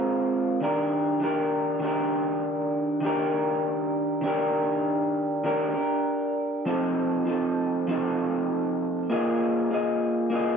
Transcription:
Already playing: G#3 C4 F4 A#4
0.60 D#3 D4 G4 A#4
1.20 D#3 D4 G4
1.24 A#4
1.79 D#3 D4
1.84 G4 A#4
3.00 D#3 D4
3.05 G4 A#4
4.21 D#3 D4
4.26 G4 A#4
5.44 D#3 D4 G4 A#4
5.74 D4 G4 A#4
6.65 F3 C4 D#4 A4
7.25 F3 C4 D#4
7.30 A4
7.87 F3 C4 D#4
7.92 A4
9.10 A#3 F4 G#4 D#5
9.70 A#3 F4 G#4 D#5
10.30 A#3 F4
10.34 G#4 D#5

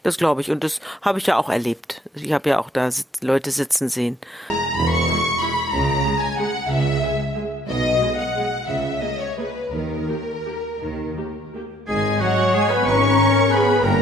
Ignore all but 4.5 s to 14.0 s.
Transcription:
Already playing: A#5
4.75 E1 E2 B5
4.90 C#6
5.09 G#3 E4
5.40 G#3 E4 B5
5.70 C#2 C#3 A#5
6.05 G#3 G#4
6.20 G#5
6.37 G#3 G#4 F#5
6.69 C#2 C#3 E5
7.02 G#3 G#4
7.35 G#3 G#4
7.67 B1 B2 D#5
8.01 G#3 G#4
8.18 F#5
8.35 G#3 G#4
8.68 C#2 C#3 E5
9.01 A#3 G#4 D#5
9.20 C#5
9.38 A#3 G#4 B4
9.72 D#2 D#3 A#4
10.09 A#3 G4
10.46 A#3 G4
10.80 D#2 D#3
11.17 A#3 G4
11.54 A#3 G4
11.87 G#1 G#3 G#4 D#5 G#5
12.20 F#3 F#4 C#5 D#5 F#5
12.54 G#3 G#4 D#5 G#5
12.69 B3 B4 G#5 B5
12.84 G#1 C#4 B4 C#5 A#5 C#6
13.18 A#4
13.51 B3 G#4 B4 G#5 B5
13.82 G1 A#3 A#4 G5 A#5

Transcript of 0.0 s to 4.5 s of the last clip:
Das glaube ich und das habe ich ja auch erlebt. Ich habe ja auch da Leute sitzen sehen,